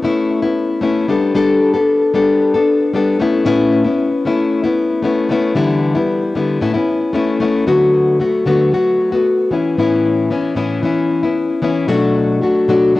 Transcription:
0.03 A3 B3 C#4 E4
0.43 B3 C#4 E4
0.81 A3 B3 C#4 E4
1.08 G3 B3 D4 A4
1.35 G3 B3 D4 A4
1.74 B3 D4 A4
2.14 G3 B3 D4 A4
2.54 B3 D4 A4
2.93 G3 B3 D4 A4
3.19 A3 B3 C#4 E4
3.45 A2 A3 B3 C#4 E4
3.85 B3 C#4 E4
4.25 A3 B3 C#4 E4
4.64 B3 C#4 E4
5.02 A3 B3 C#4 E4
5.29 A3 B3 C#4 E4
5.55 D3 E3 G3 B3 E4
5.95 G3 B3 E4
6.35 D3 G3 B3 E4
6.61 A2 A3 B3 C#4 E4
6.74 B3 C#4 E4
7.13 A3 B3 C#4 E4
7.40 A3 B3 C#4 E4
7.67 D3 F#3 A3 B3 F#4
8.19 F#3 A3 B3 F#4
8.46 D3 F#3 A3 B3 F#4
8.72 F#3 A3 B3 F#4
9.12 A3 B3 F#4
9.51 E3 B3 C#4 E4
9.77 A2 E3 B3 C#4 E4
10.30 E3 B3 C#4 E4
10.55 A2 E3 B3 C#4 E4
10.83 E3 B3 C#4 E4
11.23 B3 C#4 E4
11.62 E3 B3 C#4 E4
11.88 B2 F#3 A3 D4 F#4
12.41 F#3 A3 D4 F#4
12.68 B2 F#3 A3 D4 F#4
12.95 F#3 A3

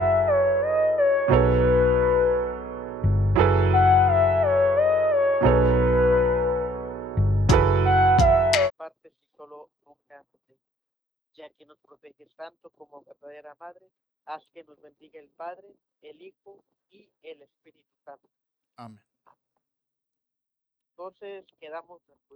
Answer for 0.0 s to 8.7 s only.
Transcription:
Already playing: F#1 F#3 E4 G#4 A4 B4 E5
0.27 C#5
0.62 D#5
0.97 C#5
1.28 B1 B2 F#3 D#4 G#4 B4
1.32 A4 C#5
3.04 G1
3.35 F#1 F#3 E4 G#4 A4
3.40 B4
3.73 F#5
4.08 E5
4.42 C#5
4.77 D#5
5.11 C#5
5.41 B2 F#3 D#4 G#4 B4
5.45 B1 A4 C#5
7.17 G1
7.49 F#1 F#3 E4 G#4 A4, kick, closed hi-hat
7.54 B4
7.85 F#5
8.19 E5, kick, closed hi-hat
8.53 C#5, finger snap, closed hi-hat

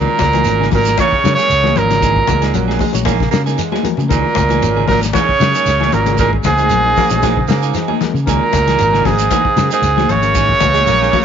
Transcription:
Already playing: A#2 D#3 G#3 C#4 D#4 F#4 A#4
0.19 C#2, kick, snare, closed hi-hat, high conga, shekere
0.33 E3 A#3 D#4 G#4, closed hi-hat, high conga, shekere
0.44 G#1 G#3 C#4 F#4 A#4, closed hi-hat, shekere
0.60 C#3 A#3 D#4 G#4, snare
0.71 G#1 A#2 A#4, kick, open hi-hat, high conga, low conga, shekere
0.85 snare, closed hi-hat, shekere
0.97 C#3 E3 A#3 D#4 G#4 C#5, kick, closed hi-hat, high conga, shekere
1.12 kick
1.24 C#3 F#3 G#3 C#4 F#4 A#4, snare, closed hi-hat, shekere
1.35 C#3 G#4 C#5, closed hi-hat, shekere
1.39 A#3, muted clean electric guitar stroke, snare
1.50 C#2, closed hi-hat, shekere
1.63 E3 A#3 D#4 G#4, snare, high conga
1.76 G#1 A#2 A#4, closed hi-hat, low conga, shekere
1.90 C#3 G#3 C#4 F#4 A#4, snare, closed hi-hat, shekere
2.02 E3 A#3 D#4 G#4, kick, closed hi-hat, shekere
2.16 kick
2.27 C#2 E3 G#3, kick, closed hi-hat, high conga, shekere
2.42 A#3 D#4 G#4, snare, closed hi-hat, shekere
2.53 A#1 F#3 G#3 C#4 F#4 A#4, closed hi-hat, shekere
2.68 A#3 D#4 G#4, snare
2.79 G#3, kick, open hi-hat, high conga, low conga, shekere
2.93 A#1 E3 G#3 C#4 F#4 C#5, closed hi-hat, shekere
3.05 E3 A#3 D#4 G#4, kick, closed hi-hat, high conga, shekere
3.20 C#3, kick, snare
3.31 C#3 G#3 A#3 C#4 F#4 A#4, snare, closed hi-hat, shekere
3.46 A#3 D#4 G#4, snare, shekere
3.58 E3 G#3, closed hi-hat, shekere
3.72 A#3 D#4 G#4, snare, high conga
3.83 E3 G#3 C#4 F#4 A#4, muted fingered electric bass stroke, closed hi-hat, low conga, shekere
3.97 C#3, high conga, shekere
4.09 C#2 A#2 D#3 E3 G#3 A#3 C#4 D#4 F#4 G#4 A#4, kick, closed hi-hat, shekere
4.35 C#2, kick, closed hi-hat, high conga, shekere
4.49 E3 A#3 D#4 G#4, closed hi-hat, high conga, shekere
4.61 G#1 G#3 C#4 F#4 C#5, closed hi-hat, shekere
4.76 C#3 D#4 G#4, muted clean electric guitar stroke
4.88 G#1 A#2 A#4, kick, snare, open hi-hat, high conga, low conga, shekere
5.03 snare, closed hi-hat, shekere
5.13 C#3 E3 A#3 D#4 G#4 C#5, kick, snare, closed hi-hat, high conga, shekere
5.29 kick
5.38 C#3 F#3 G#3 C#4 F#4 A#4, snare, closed hi-hat, shekere
5.55 A#3 D#4 G#4, closed hi-hat, shekere
5.66 C#2, snare, closed hi-hat, shekere
5.80 E3 A#3 D#4 G#4, snare, high conga
5.92 G#1 A#2 A#4, closed hi-hat, low conga, shekere
6.05 C#3 G#3 C#4 F#4 G#4, closed hi-hat, high conga, shekere
6.18 A#2 E3 A#3 D#4 G#4 A#4, kick, closed hi-hat, shekere
6.33 kick
6.44 C#2 G#2 E3 G#4, kick, snare, closed hi-hat, high conga, shekere
6.57 A#3 D#4 G#4, closed hi-hat, high conga, shekere
6.70 A#1 F#3 G#3 C#4 F#4 A#4, closed hi-hat, shekere
6.86 A#3 D#4
6.96 A#3, kick, open hi-hat, high conga, low conga, shekere
7.10 A#1 E3 G#3 C#4 F#4 C#5, closed hi-hat, shekere
7.23 E3 G#3 A#3 D#4 G#4, kick, snare, closed hi-hat, high conga, shekere
7.37 C#3, kick
7.48 C#3 G#3 A#3 C#4 F#4 G#4, snare, closed hi-hat, shekere
7.62 A#3 D#4 G#4, shekere
7.74 E3 G#3, snare, closed hi-hat, shekere
7.88 A#3 D#4 G#4, high conga
8.00 E3 G#3 C#4 F#4 A#4, muted fingered electric bass stroke, snare, closed hi-hat, low conga, shekere
8.14 C#3, shekere
8.27 C#2 A#2 D#3 G#3 A#3 C#4 D#4 F#4 G#4 A#4, muted clean electric guitar stroke, kick, closed hi-hat, shekere
8.53 C#2, kick, snare, closed hi-hat, high conga, shekere
8.67 E3 A#3 D#4 G#4, snare, closed hi-hat, shekere
8.78 G#1 G#3 C#4 F#4 A#4, closed hi-hat, shekere
8.93 C#3 A#3 D#4 G#4, snare
9.05 G#1 G#2 G#4, kick, snare, open hi-hat, high conga, low conga, shekere
9.18 closed hi-hat, shekere
9.31 E3 A#3 D#4 G#4, kick, closed hi-hat, high conga, shekere
9.45 kick
9.56 C#3 F#3 G#3 C#4 F#4 A#4, snare, closed hi-hat, shekere
9.71 G#2 A#3 D#4 G#4, closed hi-hat, shekere
9.82 C#2, snare, closed hi-hat, shekere
9.97 E3 A#3 D#4 G#4, snare, high conga
10.08 G#1 C#3 C#5, closed hi-hat, low conga, shekere
10.22 G#3 C#4 F#4 A#4, muted clean electric guitar stroke, closed hi-hat, shekere
10.35 E3 A#3 D#4 G#4, kick, closed hi-hat, shekere
10.49 kick
10.60 C#2 E3, kick, closed hi-hat, high conga, shekere
10.74 G#3 A#3 D#4 G#4, closed hi-hat, high conga, shekere
10.85 A#1 F#3 G#3 A#3 C#4 F#4 G#4, closed hi-hat, shekere
11.02 A#3 D#4 G#4, snare
11.13 kick, open hi-hat, high conga, low conga, shekere

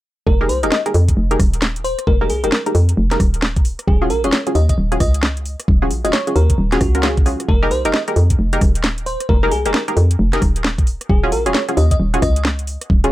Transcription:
0.26 F1 A#4, kick
0.41 D#4 G4 G#4 A#4
0.49 C2 C5, open hi-hat
0.63 F1 D#4 G4 G#4 A#4 D#5, closed hi-hat
0.72 D#5, snare
0.86 D#4 G4 G#4 A#4, closed hi-hat
0.94 F2, open hi-hat
1.08 kick, closed hi-hat
1.17 F1
1.31 D#4 G4 G#4 A#4, closed hi-hat
1.40 D#1, kick, cross-stick, open hi-hat
1.54 closed hi-hat
1.62 snare
1.76 closed hi-hat
1.84 C5, open hi-hat
1.99 cross-stick, closed hi-hat
2.07 F1 A#4, kick
2.21 D#4 G4 G#4 A#4
2.30 C2 G#4, open hi-hat
2.44 F1 D#4 G4 G#4 A#4, closed hi-hat
2.52 A#4, snare
2.66 D#4 G4 G#4 A#4, closed hi-hat
2.75 F2, open hi-hat
2.89 closed hi-hat
2.97 F1
3.11 D#4 G4 G#4 A#4, snare, closed hi-hat
3.20 D#1, kick, cross-stick, open hi-hat
3.34 closed hi-hat
3.42 snare
3.56 kick, closed hi-hat
3.65 open hi-hat
3.79 cross-stick, closed hi-hat
3.87 D#1 G#4, kick
4.02 C#4 F4 F#4 G#4
4.10 A#1 A#4, open hi-hat
4.24 D#1 C#4 F4 F#4 G#4 C#5, closed hi-hat
4.33 C#5, snare
4.47 C#4 F4 F#4 G#4, closed hi-hat
4.55 D#2 D#5, open hi-hat
4.69 D#5, kick, closed hi-hat
4.78 D#1
4.92 C#4 F4 F#4 G#4, closed hi-hat
5.00 C#2 D#5, kick, cross-stick, open hi-hat
5.14 closed hi-hat
5.23 snare
5.37 closed hi-hat
5.46 open hi-hat
5.60 cross-stick, closed hi-hat
5.68 D#1, kick
5.82 C#4 F4 F#4 G#4
5.91 A#1, open hi-hat
6.04 D#1 C#4 F4 F#4 G#4 D#5, closed hi-hat
6.13 C#5, snare
6.27 C#4 F4 F#4 G#4, closed hi-hat
6.36 D#2 A#4, open hi-hat
6.50 kick, closed hi-hat
6.58 D#1
6.72 C#4 F4 F#4 G#4, snare, closed hi-hat
6.81 C#2, kick, cross-stick, open hi-hat
6.95 C#4 F4 F#4 A#4, closed hi-hat
7.03 C#4 F4 F#4 G#4, snare
7.17 kick, closed hi-hat
7.26 C#4 F4 F#4 G#4, open hi-hat
7.40 cross-stick, closed hi-hat
7.48 F1 A#4, kick
7.62 D#4 G4 G#4 A#4
7.71 C2 C5, open hi-hat
7.85 F1 D#4 G4 G#4 A#4 D#5, closed hi-hat
7.94 D#5, snare
8.08 D#4 G4 G#4 A#4, closed hi-hat
8.16 F2, open hi-hat
8.30 kick, closed hi-hat
8.39 F1
8.53 D#4 G4 G#4 A#4, closed hi-hat
8.61 D#1, kick, cross-stick, open hi-hat
8.75 closed hi-hat
8.84 snare
8.98 closed hi-hat
9.06 C5, open hi-hat
9.20 cross-stick, closed hi-hat
9.29 F1 A#4, kick
9.43 D#4 G4 G#4 A#4
9.51 C2 G#4, open hi-hat
9.66 F1 D#4 G4 G#4 A#4, closed hi-hat
9.74 A#4, snare
9.88 D#4 G4 G#4 A#4, closed hi-hat
9.97 F2, open hi-hat
10.11 closed hi-hat
10.19 F1
10.33 D#4 G4 G#4 A#4, snare, closed hi-hat
10.42 D#1, kick, cross-stick, open hi-hat
10.56 closed hi-hat
10.64 snare
10.78 kick, closed hi-hat
10.87 open hi-hat
11.01 cross-stick, closed hi-hat
11.09 D#1 G#4, kick
11.23 C#4 F4 F#4 G#4
11.32 A#1 A#4, open hi-hat
11.46 D#1 C#4 F4 F#4 G#4 C#5, closed hi-hat
11.55 C#5, snare
11.69 C#4 F4 F#4 G#4, closed hi-hat
11.77 D#2 D#5, open hi-hat
11.91 D#5, kick, closed hi-hat
12.00 D#1
12.14 C#4 F4 F#4 G#4, closed hi-hat
12.22 C#2 D#5, kick, cross-stick, open hi-hat
12.36 closed hi-hat
12.45 snare
12.59 closed hi-hat
12.67 open hi-hat
12.81 cross-stick, closed hi-hat
12.90 D#1, kick
13.04 C#4 F4 F#4 G#4, closed hi-hat

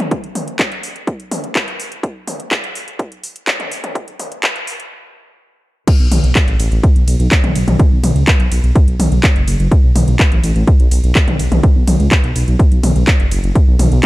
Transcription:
0.11 kick, closed hi-hat
0.24 closed hi-hat
0.35 open hi-hat, mid tom
0.48 closed hi-hat
0.59 kick, clap, closed hi-hat
0.72 closed hi-hat
0.83 open hi-hat
0.96 closed hi-hat
1.07 kick, closed hi-hat
1.20 closed hi-hat
1.31 open hi-hat, mid tom
1.44 closed hi-hat
1.55 kick, clap, closed hi-hat
1.68 closed hi-hat
1.80 open hi-hat
1.92 closed hi-hat
2.03 kick, closed hi-hat
2.27 open hi-hat, mid tom
2.40 closed hi-hat
2.51 kick, clap, closed hi-hat
2.64 closed hi-hat
2.75 open hi-hat
2.88 closed hi-hat
2.99 kick, closed hi-hat
3.12 closed hi-hat
3.24 open hi-hat
3.36 closed hi-hat
3.47 kick, clap, closed hi-hat
3.60 closed hi-hat, mid tom
3.72 open hi-hat
3.84 closed hi-hat, mid tom
3.95 kick, closed hi-hat
4.08 closed hi-hat
4.19 open hi-hat, mid tom
4.32 closed hi-hat
4.43 kick, clap, closed hi-hat
4.56 closed hi-hat
4.67 open hi-hat
4.80 closed hi-hat
5.87 kick, closed hi-hat, crash
6.00 B1
6.11 B1, open hi-hat, mid tom, ride
6.24 B1, closed hi-hat
6.35 kick, clap, closed hi-hat
6.48 A1, closed hi-hat
6.59 A1, open hi-hat, ride
6.72 A1, closed hi-hat
6.83 kick, closed hi-hat
6.96 B1, closed hi-hat
7.07 B1, open hi-hat, ride
7.20 B1, closed hi-hat
7.31 kick, clap, closed hi-hat
7.44 B1, closed hi-hat, mid tom
7.55 B1, open hi-hat, ride
7.68 B1, closed hi-hat, mid tom
7.79 kick, closed hi-hat
7.92 B1
8.03 B1, open hi-hat, mid tom, ride
8.15 C#2, closed hi-hat
8.28 kick, clap, closed hi-hat
8.40 B1, closed hi-hat
8.51 B1, open hi-hat, ride
8.63 B1, closed hi-hat
8.76 kick, closed hi-hat
8.88 B1, closed hi-hat
9.00 B1, open hi-hat, mid tom, ride
9.12 B1, closed hi-hat
9.23 kick, clap, closed hi-hat
9.36 F#1, closed hi-hat
9.47 F#1, open hi-hat, ride
9.60 F#1, closed hi-hat
9.71 kick, closed hi-hat
9.84 B1
9.95 B1, open hi-hat, mid tom, ride
10.08 B1, closed hi-hat
10.19 kick, clap, closed hi-hat
10.32 A1, closed hi-hat
10.43 A1, open hi-hat, ride
10.56 A1, closed hi-hat
10.67 kick, closed hi-hat
10.80 B1, closed hi-hat
10.91 B1, open hi-hat, ride
11.04 B1, closed hi-hat
11.15 kick, clap, closed hi-hat
11.28 B1, closed hi-hat, mid tom
11.39 B1, open hi-hat, ride
11.52 B1, closed hi-hat, mid tom
11.63 kick, closed hi-hat
11.76 B1
11.87 B1, open hi-hat, mid tom, ride
12.00 C#2, closed hi-hat
12.11 kick, clap, closed hi-hat
12.24 B1, closed hi-hat
12.36 B1, open hi-hat, ride
12.48 B1, closed hi-hat
12.59 kick, closed hi-hat
12.72 B1, closed hi-hat
12.83 B1, open hi-hat, mid tom, ride
12.96 B1, closed hi-hat
13.07 kick, clap, closed hi-hat
13.20 F#1, closed hi-hat
13.31 F#1, open hi-hat, ride
13.44 F#1, closed hi-hat
13.55 kick, closed hi-hat
13.68 B1
13.79 B1, open hi-hat, mid tom, ride
13.92 B1, closed hi-hat

